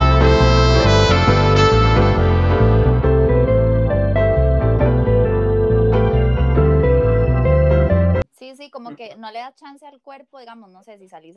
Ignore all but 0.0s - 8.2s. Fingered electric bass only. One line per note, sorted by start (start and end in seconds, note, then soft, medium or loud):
0.00 0.33 C2 medium
0.40 0.77 B1 loud
0.84 1.05 G1 loud
1.09 1.24 F1 loud
1.27 1.64 G1 loud
1.71 1.93 A1 medium
1.97 2.12 G1 loud
2.16 2.53 F1 medium
2.60 2.81 A1 medium
2.85 3.01 B1 loud
3.04 3.25 C2 medium
3.29 3.45 B1 medium
3.48 3.85 A1 medium
3.92 4.29 G1 medium
4.36 4.58 C2 medium
4.62 4.78 A1 medium
4.81 5.02 B1 medium
5.07 5.22 A1 medium
5.25 5.62 G1 medium
5.70 6.07 A1 medium
6.13 6.35 B1 medium
6.39 6.55 C2 medium
6.58 6.79 D2 loud
6.84 6.99 C2 medium
7.03 7.24 A1 medium
7.28 7.43 B1 medium
7.46 7.84 D2 medium
7.91 8.12 F2 medium
8.16 8.22 F1 medium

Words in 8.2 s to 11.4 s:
Sí, sí, como que no le das chance al cuerpo, digamos, no sé, si salís